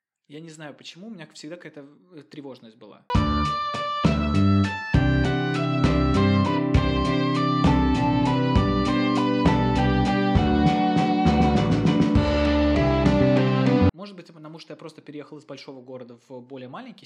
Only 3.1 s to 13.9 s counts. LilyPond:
<<
  \new Staff \with { instrumentName = "Lead electric guitar" } { \time 6/8 \key d \mixolydian \tempo 4. = 67 d''4 d''8 e''4 a''8 | g''8 fis''8 e''4 c''8 b'8 | c''4 d''8 a'4 b'8 | d''8 c''8 b'8 a'8 g'8 g'8 |
fis'2 r4 | d'8 d'8 e'8 d'8 c'8 b8 | }
  \new Staff \with { instrumentName = "Clean electric guitar" } { \time 6/8 \key d \mixolydian r2. | <c e c' d' g'>8 <c e c' d' g'>4 <c e c' d' g'>8 <c e c' d' g'>8 <c e c' d' g'>8 | <c e c' d' g'>8 <c e c' d' g'>4 <c e c' d' g'>8 <c e c' d' g'>8 <c e c' d' g'>8 | <b, g b d' g'>8 <b, g b d' g'>4 <b, g b d' g'>8 <b, g b d' g'>8 <b, g b d' g'>8 |
<d fis a d' fis' b'>8 <d fis a d' fis' b'>4 <d fis a d' fis' b'>8 <d fis a d' fis' b'>8 <d fis a d' fis' b'>8 | d8 a'8 g'8 g8 g'8 d'8 | }
  \new Staff \with { instrumentName = "Picked electric bass" } { \clef bass \time 6/8 \key d \mixolydian d,8 r4 d,8 g,8 r8 | c,8 r4 c,8 g,8 r8 | c,8 r4 c,8 bes,,8 r8 | b,,8 r4 b,,8 c,8 r8 |
d,8 r4 d,8 a,,8 r8 | d,4 c,8. c4 fis,16 | }
  \new DrumStaff \with { instrumentName = "Drums" } \drummode { \time 6/8 <hh bd>8 hh8 hh8 <hh sn>8 hh8 hh8 | <hh bd>8 hh8 hh8 <hh sn>8 hh8 hh8 | <hh bd>8 hh8 hh8 <hh sn>8 hh8 hh8 | <hh bd>8 hh8 hh8 <hh sn>8 hh8 hh8 |
<bd sn>8 sn8 sn8 sn16 sn16 sn16 sn16 sn16 sn16 | <cymc bd>8 cymr8 cymr8 <cymr sn>8 cymr8 cymr8 | }
>>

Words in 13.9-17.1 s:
Может быть, потому что я просто переехал из большого города в более маленький.